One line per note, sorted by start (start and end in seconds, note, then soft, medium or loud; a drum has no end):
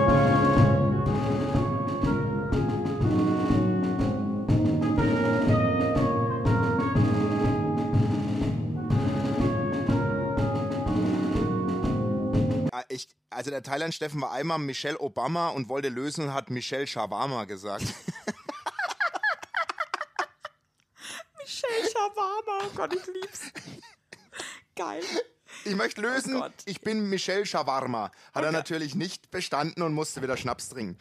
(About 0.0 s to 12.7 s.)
0.00 0.86 F3 medium
0.00 0.86 G#3 medium
0.00 0.86 C#4 medium
0.00 0.86 G#4 medium
0.00 0.90 C#5 medium
0.00 0.89 C#6 medium
0.07 0.52 C#2 medium
0.07 0.53 F4 loud
0.07 concert bass drum medium
0.07 snare medium
0.57 1.01 C#2 medium
0.57 1.03 C#4 medium
0.57 concert bass drum medium
0.57 snare medium
0.91 1.06 F#4 medium
1.06 1.47 C#2 medium
1.06 1.57 C#4 medium
1.06 1.55 G#4 medium
1.06 concert bass drum medium
1.06 snare soft
1.06 crash soft
1.23 1.29 F3 soft
1.23 1.29 G#3 soft
1.23 1.29 F4 soft
1.40 1.45 F3 soft
1.40 1.45 G#3 soft
1.40 1.46 F4 soft
1.55 1.96 G#1 soft
1.55 3.02 F4 medium
1.55 2.04 C#5 medium
1.55 concert bass drum medium
1.55 snare medium
1.72 1.78 F3 soft
1.72 1.78 G#3 soft
1.72 1.78 F4 soft
1.87 1.94 F3 soft
1.87 1.94 G#3 soft
1.87 1.95 F4 soft
1.87 snare soft
2.03 2.45 C#2 soft
2.03 2.50 A#4 medium
2.03 concert bass drum medium
2.03 snare medium
2.22 2.27 F3 soft
2.22 2.27 G#3 soft
2.22 2.27 F4 soft
2.38 2.43 F3 soft
2.38 2.43 G#3 soft
2.38 2.43 F4 soft
2.52 2.91 G#1 medium
2.52 3.02 G#4 medium
2.52 concert bass drum medium
2.52 snare medium
2.68 2.76 F3 soft
2.68 2.76 G#3 soft
2.68 2.76 F4 soft
2.68 snare soft
2.85 2.92 F3 soft
2.85 2.92 G#3 soft
2.85 2.92 F4 soft
2.85 snare soft
3.00 3.43 F#2 soft
3.00 3.53 D#4 medium
3.00 4.62 F#4 medium
3.00 concert bass drum medium
3.00 snare medium
3.19 3.25 F#3 soft
3.19 3.24 A#3 soft
3.19 3.25 D#4 soft
3.35 3.41 F#3 soft
3.35 3.41 A#3 soft
3.35 3.41 D#4 soft
3.50 3.92 F#2 medium
3.50 3.99 C#4 medium
3.50 concert bass drum medium
3.50 snare medium
3.68 3.74 F#3 soft
3.68 3.74 A#3 soft
3.68 3.74 D#4 soft
3.83 3.90 F#3 soft
3.83 3.90 A#3 soft
3.83 3.90 D#4 soft
3.83 snare soft
3.99 4.41 G#2 medium
3.99 4.45 C4 medium
3.99 concert bass drum medium
3.99 snare medium
4.16 4.22 F#3 soft
4.16 4.22 C4 soft
4.16 4.22 D#4 soft
4.33 4.39 F#3 soft
4.33 4.39 C4 soft
4.33 4.38 D#4 soft
4.48 4.90 D#2 medium
4.48 5.00 D#4 medium
4.48 concert bass drum medium
4.48 snare medium
4.65 4.72 F#3 soft
4.65 4.72 C4 soft
4.65 4.72 D#4 soft
4.65 snare soft
4.81 4.88 F#3 medium
4.81 4.88 C4 medium
4.81 4.88 D#4 medium
4.81 4.89 G#4 medium
4.81 snare soft
4.98 5.39 A#2 medium
4.98 5.46 C#4 medium
4.98 5.44 A#4 medium
4.98 concert bass drum medium
4.98 snare medium
4.98 crash soft
5.14 5.21 F3 medium
5.14 5.21 A#3 soft
5.14 5.20 C#4 soft
5.31 5.37 F3 medium
5.31 5.37 A#3 soft
5.31 5.37 C#4 medium
5.46 5.88 F2 medium
5.46 6.90 A#3 medium
5.46 5.93 D#5 medium
5.46 concert bass drum medium
5.46 snare medium
5.63 5.69 F3 soft
5.63 5.69 A#3 soft
5.63 5.69 C#4 soft
5.79 5.86 F3 soft
5.79 5.85 A#3 medium
5.79 5.85 C#4 medium
5.79 snare soft
5.96 6.37 A#2 medium
5.96 6.29 C#5 medium
5.96 concert bass drum medium
5.96 snare medium
6.13 6.19 F3 soft
6.13 6.19 A#3 soft
6.13 6.19 C#4 soft
6.28 6.35 F3 medium
6.28 6.36 A#3 soft
6.28 6.35 C#4 medium
6.28 6.36 C5 medium
6.45 6.87 F2 medium
6.45 6.76 A#4 medium
6.45 concert bass drum medium
6.45 snare medium
6.62 6.68 F3 soft
6.62 6.68 A#3 soft
6.62 6.68 C#4 soft
6.62 snare soft
6.78 6.84 F3 medium
6.78 6.84 A#3 soft
6.78 6.84 C#4 soft
6.78 6.93 C#5 medium
6.78 snare soft
6.95 7.36 G#2 soft
6.95 8.62 D#4 medium
6.95 8.38 G#4 medium
6.95 concert bass drum medium
6.95 snare medium
7.11 7.17 G#3 soft
7.11 7.17 C#4 soft
7.11 7.17 D#4 soft
7.27 7.33 G#3 soft
7.27 7.33 C#4 soft
7.27 7.33 D#4 soft
7.44 7.84 D#2 medium
7.44 concert bass drum medium
7.44 snare medium
7.59 7.65 G#3 soft
7.59 7.65 C#4 soft
7.59 7.65 D#4 soft
7.77 7.82 G#3 soft
7.77 7.82 C#4 soft
7.77 7.82 D#4 soft
7.77 snare soft
7.93 8.34 G#2 soft
7.93 concert bass drum medium
7.93 snare soft
8.09 8.15 G#3 soft
8.09 8.15 C4 soft
8.09 8.15 D#4 soft
8.26 8.32 G#3 soft
8.26 8.32 C4 soft
8.26 8.31 D#4 soft
8.41 8.79 D#2 soft
8.41 concert bass drum medium
8.41 snare medium
8.59 8.64 G#3 soft
8.59 8.64 C4 soft
8.59 8.65 D#4 soft
8.74 8.80 G#3 soft
8.74 8.80 C4 soft
8.74 8.80 D#4 soft
8.74 8.90 F#4 medium
8.90 9.32 C#2 soft
8.90 9.36 C#4 soft
8.90 9.40 G#4 medium
8.90 concert bass drum medium
8.90 snare soft
8.90 crash soft
9.06 9.13 G#3 soft
9.06 9.12 C#4 soft
9.06 9.13 F4 soft
9.24 9.30 G#3 soft
9.24 9.30 C#4 soft
9.24 9.29 F4 soft
9.40 9.81 G#1 soft
9.40 9.85 F4 soft
9.40 9.85 C#5 medium
9.40 concert bass drum medium
9.40 snare medium
9.56 9.62 G#3 soft
9.56 9.62 C#4 soft
9.56 9.62 F4 soft
9.72 9.78 G#3 soft
9.72 9.78 C#4 soft
9.72 9.78 F4 soft
9.72 snare soft
9.87 10.30 C#2 soft
9.87 10.82 C#4 medium
9.87 10.38 A#4 medium
9.87 concert bass drum medium
9.87 snare medium
10.05 10.11 G#3 soft
10.05 10.11 C#4 soft
10.05 10.11 F4 soft
10.20 10.27 G#3 soft
10.20 10.27 C#4 soft
10.20 10.27 F4 soft
10.37 10.79 G#1 soft
10.37 10.87 G#4 medium
10.37 concert bass drum medium
10.37 snare medium
10.54 10.60 G#3 soft
10.54 10.60 C#4 soft
10.54 10.60 F4 soft
10.54 snare soft
10.70 10.76 G#3 soft
10.70 10.76 C#4 soft
10.70 10.76 F4 soft
10.70 snare soft
10.86 11.27 F#2 soft
10.86 11.32 D#4 medium
10.86 12.46 F#4 medium
10.86 concert bass drum medium
10.86 snare medium
11.02 11.08 A#3 soft
11.02 11.08 D#4 soft
11.19 11.25 A#3 soft
11.19 11.25 D#4 soft
11.34 11.77 F#2 medium
11.34 11.86 A#3 medium
11.34 concert bass drum medium
11.34 snare medium
11.52 11.58 A#3 soft
11.52 11.58 D#4 soft
11.68 11.75 A#3 medium
11.68 11.74 D#4 soft
11.68 snare soft
11.84 12.25 G#2 medium
11.84 12.69 C4 medium
11.84 concert bass drum medium
11.84 snare medium
12.01 12.07 G#3 soft
12.01 12.07 C4 soft
12.01 12.07 D#4 soft
12.17 12.23 G#3 soft
12.17 12.23 C4 soft
12.17 12.23 D#4 soft
12.33 12.69 D#2 medium
12.33 concert bass drum medium
12.33 snare medium
12.50 12.56 G#3 soft
12.50 12.56 C4 soft
12.50 12.56 D#4 soft
12.50 snare soft
12.66 snare soft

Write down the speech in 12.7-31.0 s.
Äh, Ich, also der Thailand-Steffen war einmal Michelle Obama und wollte lösen und hat Michelle Shawarma gesagt. Michelle Shawarma, oh Gott, ich lieb's. Geil. Ich möchte lösen, Oh ich bin Michelle Shawarma. Hat er Okay. natürlich nicht bestanden und musste wieder Schnaps trinken.